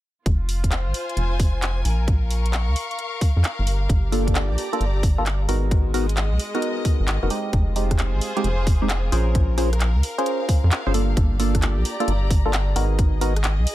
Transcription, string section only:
0.26 2.47 F4 medium
0.67 1.85 C5 medium
0.99 2.45 G#5 medium
1.85 4.41 A#4 medium
2.02 4.41 F5 medium
2.29 3.67 C#6 medium
3.67 5.49 G4 medium
4.19 5.49 D5 medium
4.52 5.49 A#5 medium
5.49 8.18 G#3 medium
5.87 8.18 D#5 medium
7.53 9.87 F4 medium
7.83 9.13 C5 medium
7.92 9.87 G#4 medium
9.12 11.65 A#4 medium
9.63 11.68 F5 medium
10.94 12.76 G4 medium
11.29 12.76 D5 medium
11.79 12.76 A#5 medium
12.76 13.74 G#4 medium
12.85 13.74 D#5 medium

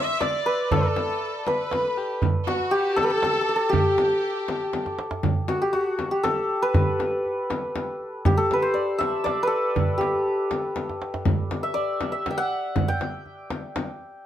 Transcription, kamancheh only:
0.00 0.22 E5 medium
0.21 0.74 D5 medium
0.72 1.46 A4 medium
1.47 1.99 B4 medium
1.97 2.22 G4 medium
2.47 2.73 F#4 medium
2.71 2.98 G4 medium
2.96 3.05 A4 medium
3.04 3.13 B4 medium
3.11 3.73 A4 medium
3.72 3.81 G4 medium
3.80 3.88 A4 medium
3.86 4.98 G4 medium

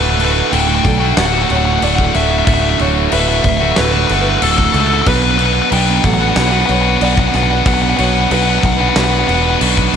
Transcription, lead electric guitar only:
0.03 0.09 B4 medium
0.10 0.17 B4 medium
0.18 0.24 B4 medium
0.25 0.32 B4 medium
0.32 0.40 B4 medium
0.40 0.47 B4 medium
0.47 0.55 B4 medium
0.52 0.60 G5 loud
0.60 0.67 G5 medium
0.67 0.74 G5 medium
0.75 0.82 G5 medium
0.83 0.91 G5 loud
0.91 0.98 G5 medium
0.98 1.05 G5 medium
1.05 1.13 G5 medium
1.18 1.25 F#5 loud
1.26 1.33 F#5 medium
1.34 1.42 F#5 medium
1.42 1.49 F#5 medium
1.49 1.56 F#5 medium
1.56 1.64 F#5 medium
1.65 1.72 F#5 medium
1.73 1.78 F#5 medium
1.79 1.87 F#5 medium
1.88 1.95 F#5 medium
1.95 2.03 F#5 medium
2.04 2.12 F#5 medium
2.15 2.23 E5 medium
2.23 2.30 E5 medium
2.31 2.38 E5 medium
2.39 2.45 E5 medium
2.45 2.53 E5 medium
2.54 2.61 E5 medium
2.62 2.69 E5 medium
2.69 2.77 E5 medium
3.13 3.19 E5 loud
3.20 3.27 E5 medium
3.28 3.35 E5 loud
3.35 3.42 E5 medium
3.42 3.49 E5 medium
3.49 3.56 E5 medium
3.57 3.64 E5 medium
3.65 3.71 E5 medium
3.72 3.79 E5 medium
3.78 3.84 B4 medium
3.85 3.92 B4 medium
3.92 4.00 B4 medium
4.00 4.07 B4 medium
4.07 4.14 B4 medium
4.14 4.21 B4 medium
4.21 4.29 B4 medium
4.29 4.37 B4 medium
4.37 4.43 B4 medium
4.43 4.50 A4 medium
4.51 4.57 A4 medium
4.57 4.64 A4 medium
4.65 4.72 A4 medium
4.72 4.79 A4 medium
4.80 4.87 A4 medium
4.87 4.93 A4 medium
4.94 5.01 A4 medium
5.02 5.08 A4 medium
5.08 5.15 B4 loud
5.16 5.22 B4 medium
5.22 5.29 B4 loud
5.31 5.37 B4 medium
5.38 5.45 B4 medium
5.46 5.53 B4 medium
5.53 5.61 B4 medium
5.62 5.69 B4 medium
5.73 6.05 G5 loud
6.05 6.13 F#5 loud
6.14 6.21 F#5 medium
6.22 6.28 F#5 medium
6.29 6.36 F#5 medium
6.37 6.43 F#5 medium
6.44 6.51 F#5 medium
6.51 6.59 F#5 medium
6.59 6.65 F#5 medium
6.66 6.74 F#5 medium
6.75 6.81 F#5 medium
6.81 6.89 F#5 medium
6.89 6.97 F#5 medium
6.97 7.04 F#5 medium
7.05 7.12 F#5 medium
7.13 7.19 F#5 loud
7.19 7.27 F#5 medium
7.28 7.35 F#5 loud
7.35 7.43 F#5 medium
7.43 7.51 F#5 loud
7.51 7.57 F#5 medium
7.58 7.66 F#5 loud
7.67 7.73 F#5 medium
7.74 7.81 F#5 medium
7.82 7.89 F#5 medium
7.89 7.96 F#5 loud
7.97 8.04 F#5 medium
8.04 8.12 F#5 medium
8.12 8.20 F#5 medium
8.21 8.28 F#5 medium
8.28 8.34 F#5 medium
8.35 8.42 F#5 loud
8.42 8.50 F#5 medium
8.50 8.58 F#5 medium
8.59 8.65 F#5 medium
8.66 8.72 F#5 medium
8.72 8.80 F#5 medium
8.81 8.88 F#5 medium
8.89 8.96 F#5 medium
8.96 9.04 F#5 medium
9.04 9.11 F#5 medium
9.12 9.19 F#5 medium
9.19 9.27 F#5 medium
9.27 9.34 F#5 medium
9.34 9.42 F#5 medium
9.43 9.50 F#5 medium
9.50 9.58 F#5 medium

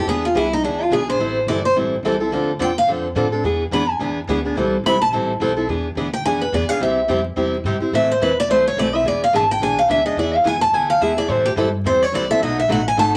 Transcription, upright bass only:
0.06 0.34 E2 medium
0.34 0.62 C2 medium
0.63 0.90 D2 medium
0.90 1.18 B1 medium
1.18 1.46 A1 medium
1.47 1.74 G1 medium
1.75 2.02 A1 medium
2.03 2.30 C2 medium
2.31 2.59 D2 medium
2.59 2.87 E2 medium
2.87 3.14 F2 medium
3.15 3.43 A2 medium
3.43 3.71 E2 medium
3.71 3.99 F2 medium
3.99 4.27 E2 medium
4.28 4.55 D2 loud
4.56 4.83 C2 loud
4.84 5.11 B1 medium
5.11 5.39 A1 medium
5.40 5.67 B1 loud
5.68 5.95 E2 medium
5.95 6.23 D2 medium
6.24 6.51 F2 medium
6.52 6.67 E2 medium
6.80 7.08 C2 medium
7.08 7.35 F2 medium
7.36 7.63 E2 medium
7.64 7.79 G#2 medium
7.80 muted upright bass stroke soft
7.92 8.20 A2 medium
8.20 8.48 E2 medium
8.48 8.76 C2 medium
8.77 9.04 B1 medium
9.04 9.32 E1 medium
9.33 9.59 G#1 medium
9.60 9.87 B1 medium
9.88 10.15 D2 medium
10.16 10.44 E2 medium
10.44 10.71 F2 medium
10.72 11.00 D2 medium
11.00 11.28 E2 medium
11.28 11.55 A2 medium
11.56 11.84 G2 loud
11.84 12.12 E2 medium
12.12 12.40 C2 medium
12.40 12.67 B1 medium
12.68 12.96 A1 medium
12.96 13.16 G#1 medium

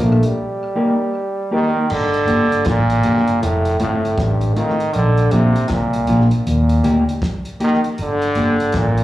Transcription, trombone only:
0.02 0.28 A3 medium
0.26 1.53 G3 medium
1.54 1.93 D#3 loud
1.92 2.68 D3 loud
2.67 3.43 A#2 loud
3.42 3.79 A2 loud
3.80 4.15 A2 loud
4.19 4.57 G2 medium
4.55 4.96 D#3 loud
4.94 5.33 D3 loud
5.32 5.72 C3 loud
5.70 6.22 A#2 loud
6.47 7.19 A#2 medium
7.64 7.80 D#3 loud
8.02 8.79 D3 loud
8.77 9.03 A#2 loud

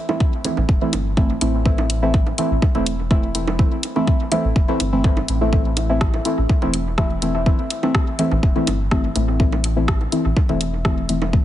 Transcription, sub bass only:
0.57 0.65 A1 medium
0.69 0.77 E1 medium
0.93 1.35 G1 medium
1.41 2.32 A1 loud
2.51 2.59 A1 loud
2.75 3.65 E1 loud
4.44 4.52 A1 medium
4.56 4.64 E1 medium
4.80 5.22 G1 medium
5.29 6.19 A1 loud
6.38 6.46 A1 loud
6.62 7.52 E1 loud
8.31 8.39 A1 medium
8.43 8.52 E1 medium
8.67 9.10 G1 medium
9.16 10.06 A1 loud
10.25 10.33 A1 medium
10.49 11.39 E1 loud

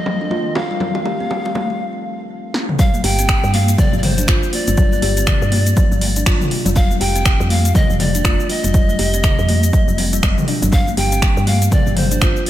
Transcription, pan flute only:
0.00 0.58 D#5 loud
0.56 2.30 F5 loud
2.79 3.06 F5 loud
3.04 3.55 G5 loud
3.54 3.80 F5 loud
3.79 3.97 D5 loud
3.98 4.05 D5 medium
4.04 4.53 C5 medium
4.53 6.47 D5 loud
6.76 6.99 F5 loud
7.00 7.52 G5 loud
7.50 7.77 F5 loud
7.75 8.01 D#5 loud
8.00 8.51 D5 loud
8.50 10.48 D#5 loud
10.73 10.96 F5 loud
10.98 11.49 G5 loud
11.47 11.72 F5 loud
11.72 11.99 D5 loud
11.97 12.46 C5 loud

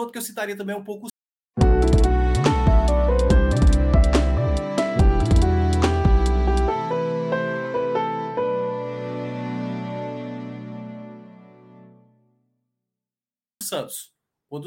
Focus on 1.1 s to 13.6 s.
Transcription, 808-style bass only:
1.61 1.92 B1 loud
1.93 2.37 B1 loud
2.35 2.52 D3 loud
2.51 2.66 B1 loud
2.67 3.28 B1 loud
3.30 3.53 C2 loud
3.51 3.61 C3 medium
3.62 3.92 C2 loud
3.94 4.37 C2 loud
4.36 4.48 C3 loud
4.46 4.56 C2 loud
4.99 5.22 E1 loud
5.20 5.30 B2 loud
5.31 6.02 E2 loud
6.05 6.66 B1 loud

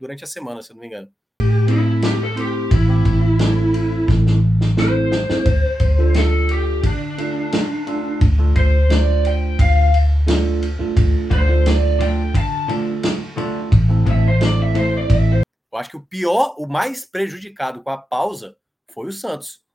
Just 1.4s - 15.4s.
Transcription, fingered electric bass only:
1.40 2.67 A2 loud
2.71 3.03 A1 loud
3.05 4.05 A1 medium
4.08 5.25 A1 loud
5.30 muted fingered electric bass stroke soft
5.45 5.62 D2 medium
5.80 6.79 D2 medium
6.83 8.17 D3 loud
8.21 8.53 D2 loud
8.55 9.55 D2 medium
9.59 10.76 D2 loud
10.80 muted fingered electric bass stroke soft
10.96 11.13 D2 medium
11.31 12.30 D2 medium
12.34 13.68 D3 loud
13.72 14.04 A1 loud
14.06 15.06 A1 medium
15.10 15.42 A1 loud

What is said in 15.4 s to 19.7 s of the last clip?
Eu acho que o pior, o mais prejudicado com a pausa foi o Santos.